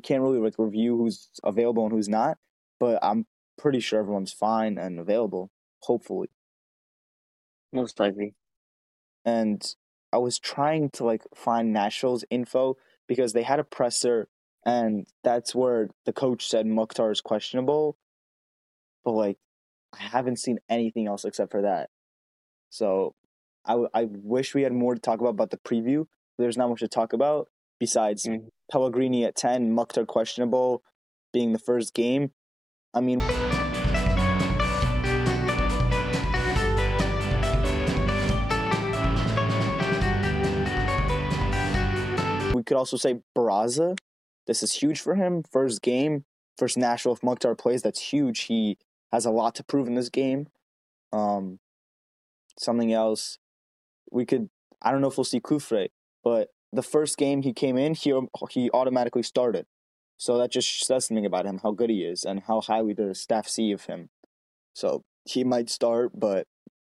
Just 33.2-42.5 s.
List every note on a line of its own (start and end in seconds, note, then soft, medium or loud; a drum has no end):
33.20 33.69 B1 medium
33.20 34.17 B2 medium
33.20 33.95 A4 medium
33.29 33.59 B2 medium
33.29 33.59 F#3 medium
33.29 33.59 B3 medium
33.29 33.59 D4 medium
33.29 33.51 B4 medium
33.29 closed hi-hat medium
33.51 34.39 D4 medium
33.51 33.94 D5 medium
33.51 snare loud
33.51 closed hi-hat medium
33.72 34.02 B2 medium
33.72 34.79 F#3 medium
33.72 34.02 F#3 medium
33.72 34.17 A3 medium
33.72 34.02 B3 medium
33.72 34.02 D4 medium
33.72 closed hi-hat medium
33.84 33.93 D2 medium
33.84 kick medium
33.84 snare soft
33.94 34.62 B4 medium
33.94 34.17 E5 medium
33.94 closed hi-hat medium
34.06 34.15 F#2 medium
34.06 kick medium
34.06 snare soft
34.17 34.82 F#2 medium
34.17 34.43 F#2 medium
34.17 34.46 B2 medium
34.17 34.45 F#3 medium
34.17 35.47 A3 medium
34.17 34.45 B3 medium
34.17 34.45 D4 medium
34.17 34.59 C#5 medium
34.17 closed hi-hat medium
34.39 35.25 D4 medium
34.39 snare loud
34.39 closed hi-hat medium
34.50 34.76 B1 medium
34.50 kick medium
34.60 34.89 B2 medium
34.60 34.89 F#3 medium
34.60 34.89 B3 medium
34.60 34.89 D4 medium
34.60 34.83 B4 medium
34.60 35.03 D5 medium
34.60 snare soft
34.60 open hi-hat medium
34.82 35.42 B1 medium
34.82 35.91 B2 medium
34.82 35.68 A4 medium
34.82 kick loud
34.82 closed hi-hat loud
35.04 35.33 B2 medium
35.04 35.33 F#3 medium
35.04 35.33 B3 medium
35.04 35.32 D4 loud
35.04 35.27 G4 medium
35.04 closed hi-hat medium
35.26 36.11 D4 medium
35.26 35.48 F#4 medium
35.26 snare loud
35.26 closed hi-hat medium
35.47 35.76 B2 medium
35.47 36.53 F#3 medium
35.47 35.76 F#3 medium
35.47 35.90 A3 medium
35.47 35.76 B3 medium
35.47 35.75 D4 medium
35.47 35.91 D5 medium
35.47 closed hi-hat medium
35.59 35.75 B1 loud
35.59 kick medium
35.69 36.33 B4 medium
35.69 closed hi-hat loud
35.80 36.14 B2 medium
35.80 kick medium
35.90 36.55 F#2 medium
35.90 36.20 B2 medium
35.90 36.19 F#3 medium
35.90 36.56 A3 medium
35.90 36.19 B3 medium
35.90 36.19 D4 loud
35.90 36.34 B4 medium
35.90 closed hi-hat medium
36.12 36.53 D4 medium
36.12 snare loud
36.12 closed hi-hat medium
36.23 36.49 B1 medium
36.23 kick medium
36.34 36.57 B2 medium
36.34 36.57 F#3 medium
36.34 36.56 B3 medium
36.34 36.56 D4 medium
36.34 36.56 F#4 medium
36.34 36.53 B4 medium
36.34 open hi-hat medium
36.47 snare soft
36.55 37.16 G1 medium
36.55 37.85 G2 medium
36.55 37.45 G4 medium
36.55 36.77 A4 medium
36.55 kick loud
36.55 closed hi-hat loud
36.77 37.06 D3 medium
36.77 37.06 G3 medium
36.77 37.06 B3 medium
36.77 37.05 D4 loud
36.77 37.00 B4 medium
36.77 closed hi-hat medium
36.99 38.26 E4 medium
36.99 37.43 D5 medium
36.99 snare loud
36.99 closed hi-hat loud
37.20 37.49 D3 medium
37.20 37.49 G3 medium
37.20 38.33 G3 medium
37.20 37.48 B3 medium
37.20 37.64 B3 medium
37.20 37.48 D4 medium
37.20 closed hi-hat medium
37.31 37.40 B1 medium
37.31 kick medium
37.43 38.30 G4 medium
37.43 37.64 E5 medium
37.43 closed hi-hat medium
37.53 37.62 D2 medium
37.53 kick medium
37.63 37.89 D2 medium
37.63 38.26 D3 medium
37.63 37.92 D3 medium
37.63 37.92 G3 medium
37.63 37.92 B3 loud
37.63 38.27 B3 medium
37.63 37.92 D4 loud
37.63 38.07 C#5 medium
37.63 closed hi-hat medium
37.86 38.08 F#2 medium
37.86 snare loud
37.86 closed hi-hat medium
37.97 38.22 G1 medium
37.97 kick medium
38.07 38.29 G2 medium
38.07 38.29 D3 medium
38.07 38.29 G3 medium
38.07 38.29 B3 medium
38.07 38.29 D4 medium
38.07 38.51 D5 medium
38.07 open hi-hat medium
38.20 snare soft
38.29 38.89 A1 loud
38.29 39.36 A2 medium
38.29 39.15 G4 medium
38.29 kick loud
38.29 closed hi-hat medium
38.50 38.79 E3 medium
38.50 38.79 G3 medium
38.50 38.78 C#4 medium
38.50 38.78 E4 loud
38.50 38.72 A4 medium
38.50 closed hi-hat medium
38.71 39.58 E4 medium
38.71 38.93 G4 medium
38.71 snare loud
38.71 closed hi-hat medium
38.93 39.22 E3 medium
38.93 40.03 E3 medium
38.93 39.22 G3 medium
38.93 39.22 C#4 medium
38.93 39.22 E4 medium
38.93 39.37 E5 medium
38.93 closed hi-hat medium
38.97 39.38 C#4 medium
39.04 39.21 A1 loud
39.04 kick medium
39.15 39.80 G4 medium
39.15 snare medium
39.25 39.60 A2 medium
39.25 snare medium
39.37 40.00 A2 medium
39.37 39.65 E3 medium
39.37 39.65 G3 medium
39.37 39.65 C#4 medium
39.37 40.00 C#4 medium
39.37 39.65 E4 medium
39.37 39.80 C#5 medium
39.49 snare medium
39.59 39.99 E4 medium
39.59 snare medium
39.69 39.95 A1 medium
39.79 40.00 E3 medium
39.79 40.00 G3 medium
39.79 40.01 C#4 medium
39.79 40.01 E4 medium
39.79 40.02 G4 medium
39.79 40.00 G4 medium
39.79 snare medium
39.92 snare medium
40.00 40.19 G1 medium
40.00 40.68 G2 medium
40.00 41.73 G2 medium
40.00 40.43 D3 medium
40.00 40.25 G3 medium
40.00 40.24 B3 loud
40.00 40.22 D4 medium
40.00 40.23 F#4 medium
40.00 kick loud
40.00 closed hi-hat medium
40.23 40.66 D2 medium
40.23 40.44 G3 medium
40.23 40.44 B3 medium
40.23 41.11 B3 medium
40.23 40.45 D4 medium
40.23 40.66 G4 medium
40.23 closed hi-hat medium
40.44 40.66 D3 medium
40.44 40.67 G3 medium
40.44 40.66 B3 medium
40.44 40.66 D4 medium
40.44 40.89 D4 medium
40.44 snare loud
40.44 closed hi-hat medium
40.66 41.11 G2 medium
40.66 40.86 D3 medium
40.66 40.87 G3 medium
40.66 42.40 G3 medium
40.66 40.87 B3 medium
40.66 40.87 D4 medium
40.66 40.88 F#4 medium
40.66 closed hi-hat soft
40.71 41.55 A4 soft
40.77 40.94 G1 medium
40.77 kick medium
40.77 snare soft
40.87 41.31 D3 medium
40.87 41.10 G3 medium
40.87 41.08 B3 medium
40.87 41.07 D4 medium
40.87 41.30 D4 medium
40.87 41.09 C#5 medium
40.87 closed hi-hat medium
40.98 41.41 D2 medium
40.98 kick medium
41.08 41.32 G3 medium
41.08 41.31 B3 medium
41.08 41.73 B3 medium
41.08 41.31 D4 medium
41.08 41.53 B4 medium
41.08 closed hi-hat medium
41.30 41.74 G2 medium
41.30 41.72 D3 medium
41.30 41.75 D3 medium
41.30 41.54 G3 medium
41.30 41.52 B3 medium
41.30 41.72 D4 soft
41.30 41.51 D4 medium
41.30 snare medium
41.30 closed hi-hat medium
41.41 41.67 G2 medium
41.41 kick medium
41.52 41.76 G3 medium
41.52 41.75 B3 medium
41.52 41.76 D4 medium
41.52 42.41 F#4 medium
41.52 41.74 G4 medium
41.52 open hi-hat medium
41.64 snare soft
41.74 41.91 G1 medium
41.74 42.54 G2 medium
41.74 42.19 G2 medium
41.74 42.17 D3 medium
41.74 41.98 G3 medium
41.74 41.96 B3 medium
41.74 41.95 D4 loud
41.74 42.18 F#4 medium
41.74 kick loud
41.74 closed hi-hat medium
41.96 42.19 G3 medium
41.96 42.18 B3 medium
41.96 42.54 B3 soft
41.96 42.19 D4 medium
41.96 closed hi-hat medium
42.17 42.40 D3 medium
42.17 42.41 G3 medium
42.17 42.39 B3 medium
42.17 42.39 D4 medium
42.17 42.54 D4 medium
42.17 42.40 A4 medium
42.17 snare medium
42.17 closed hi-hat medium
42.40 42.54 G2 medium
42.40 42.54 D3 medium
42.40 42.54 G3 medium
42.40 42.54 B3 medium
42.40 42.54 D4 medium
42.40 42.54 G4 medium
42.40 42.54 A4 medium
42.40 closed hi-hat medium
42.50 42.54 G1 medium
42.50 kick medium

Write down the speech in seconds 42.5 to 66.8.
we could also say barraza this is huge for him first game first national. if Mukhtar plays, that's huge. He has a lot to prove in this game. Um, something else, we could. I don't know if we'll see Cufré, but the first game he came in, he he automatically started. So that just says something about him, how good he is, and how highly the staff see of him. So he might start, but